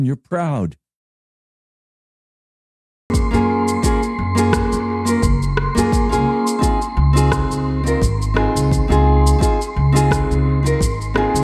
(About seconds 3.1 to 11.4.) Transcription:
Already playing: A#3 C#4 F4 G#4 C6
3.14 kick, shaker
3.31 F#2 A#3 C#4 F4 G#4, shaker
3.68 shaker
3.82 A#3 C#4 F4 G#4, kick, shaker
4.03 shaker
4.19 F#2
4.35 A#3 C#4 F4 G#4, shaker
4.53 kick, cross-stick, shaker
4.72 F#2, shaker
5.05 A#3 C#4 F4 A#4, shaker
5.22 F#1, kick, shaker
5.42 shaker
5.57 cross-stick
5.75 F#2 A#3 C#4 F4 G#4, shaker
5.92 kick, shaker
6.09 C#2 A#3 C#4 F4 G#4, shaker
6.47 shaker
6.59 C4 D#4 F4 G#4, kick
6.63 shaker
6.82 shaker
6.97 C#2
7.13 C4 D#4 F4 G#4, shaker
7.32 kick, cross-stick, shaker
7.51 C#2, shaker
7.84 C4 D#4 F4 A#4, shaker
8.02 G#1, kick, shaker
8.22 shaker
8.34 C4 D#4 F4 G#4, cross-stick
8.55 C#2, shaker
8.71 kick, shaker
8.88 C#2 C4 D#4 F4 G#4, shaker
9.27 shaker
9.39 C4 D#4 F4 G#4, kick
9.43 shaker
9.61 shaker
9.76 C#2
9.92 C4 D#4 F4 G#4, shaker
10.11 kick, cross-stick, shaker
10.30 C#2, shaker
10.63 C4 D#4 F4 A#4, shaker
10.81 G#1, kick, shaker
11.01 shaker
11.14 C4 D#4 F4 G#4, cross-stick
11.34 C#2, shaker

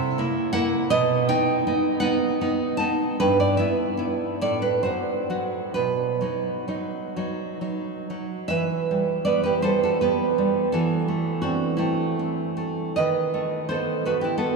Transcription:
Already playing: C3 E5
0.18 A#3 E4
0.53 A#3 E4 F#5
0.90 B2 D#5
1.28 B3 D#4 G5
1.67 B3 D#4
2.00 B3 D#4 F#5
2.41 B3 D#4
2.77 B3 D#4 A5
3.20 G2 B4
3.40 D5
3.57 B3 E4 E5
3.97 B3 E4
4.41 A2 D5
4.62 B4
4.83 F#3 F#4 C5
5.30 F#3 F#4
5.74 B2 B4
6.21 F#3 D#4
6.68 F#3 D#4
7.16 F#3 D#4
7.61 F#3 D#4
8.10 F#3 D#4
8.48 E3 B4 E5
8.91 G3
9.25 B3 B4 D5
9.44 G4 B4
9.62 G3 A4 C5
9.83 F#4 A4
10.01 B3 G4 B4
10.38 G3
10.72 E3 F#4 A4
11.08 A3
11.42 C4 D4 F#4
11.77 A3 C4 E4
12.19 C4
12.57 A3
12.96 D#3 B4 D#5
13.34 A3
13.69 B3 A4 C5
14.05 A3 F#4 B4
14.21 E4 G4
14.38 B3 F#4 A4

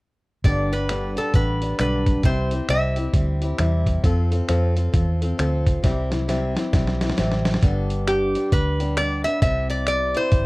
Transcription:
0.44 G1 G2 D3 G3 B3 D4 G4 D5, kick, closed hi-hat
0.72 G3 B3 D4 G4 B4, closed hi-hat
0.89 G2 D3 G3 B3 D4 G4, finger snap, closed hi-hat
1.16 G3 B3 D4 G4 A4, closed hi-hat
1.33 A1 G3 B3 D4 G4 B4, kick, closed hi-hat
1.62 G3 B3 D4 G4, closed hi-hat
1.79 B1 G2 D3 G3 B3 D4 G4 B4, finger snap, closed hi-hat
2.06 kick, closed hi-hat
2.23 C2 C3 G3 C4 E4 G4 C5, kick, closed hi-hat
2.51 C4 E4 G4, closed hi-hat
2.69 C2 C3 G3 C4 E4 G4 E5, finger snap, closed hi-hat
2.96 C4 E4 G4, closed hi-hat
3.13 D2 G3 C4 E4 G4, kick, closed hi-hat
3.42 C4 E4 G4, closed hi-hat
3.58 E2 C3 G3 C4 E4 G4, finger snap, closed hi-hat
3.87 kick, closed hi-hat
4.04 F2 F3 C4 F4 A4, kick, closed hi-hat
4.31 C4 F4 A4, closed hi-hat
4.48 F2 F3 C4 F4 A4, finger snap, closed hi-hat
4.75 C4 F4 A4, closed hi-hat
4.93 E2 F3 C4 F4 A4, kick, closed hi-hat
5.21 C4 F4 A4, closed hi-hat
5.38 D2 F3 C4 F4 A4, finger snap, closed hi-hat
5.67 kick, closed hi-hat
5.83 C2 C3 G3 C4 E4 G4, kick, snare, closed hi-hat
6.11 C4 E4 G4, snare, closed hi-hat
6.28 C3 G3 C4 E4 G4, snare, closed hi-hat
6.55 C4 E4 G4, snare, closed hi-hat
6.73 B1 G3 C4 E4 G4, kick, snare, closed hi-hat
6.87 snare
7.00 C4 E4 G4, snare, closed hi-hat
7.10 snare
7.18 A1 C3 G3 C4 E4 G4, snare, closed hi-hat
7.32 snare
7.45 snare, closed hi-hat
7.54 snare
7.63 G1 G2 D3 G3 B3 D4 G4, kick, closed hi-hat
7.90 closed hi-hat
8.07 G4, finger snap, closed hi-hat
8.35 G3 B3 D4 G4, closed hi-hat
8.52 D2 B4, kick, closed hi-hat
8.80 G3 B3 D4 G4, closed hi-hat
8.97 G3 B3 D4 G4 D5, finger snap, closed hi-hat
9.24 G3 B3 D4 G4 E5, closed hi-hat
9.42 C2 C3 G3 C4 E4 G4 E5, kick, closed hi-hat
9.70 D5, closed hi-hat
9.87 D5, finger snap, closed hi-hat
10.14 C4 E4 G4 C5, closed hi-hat
10.32 G1, kick, closed hi-hat

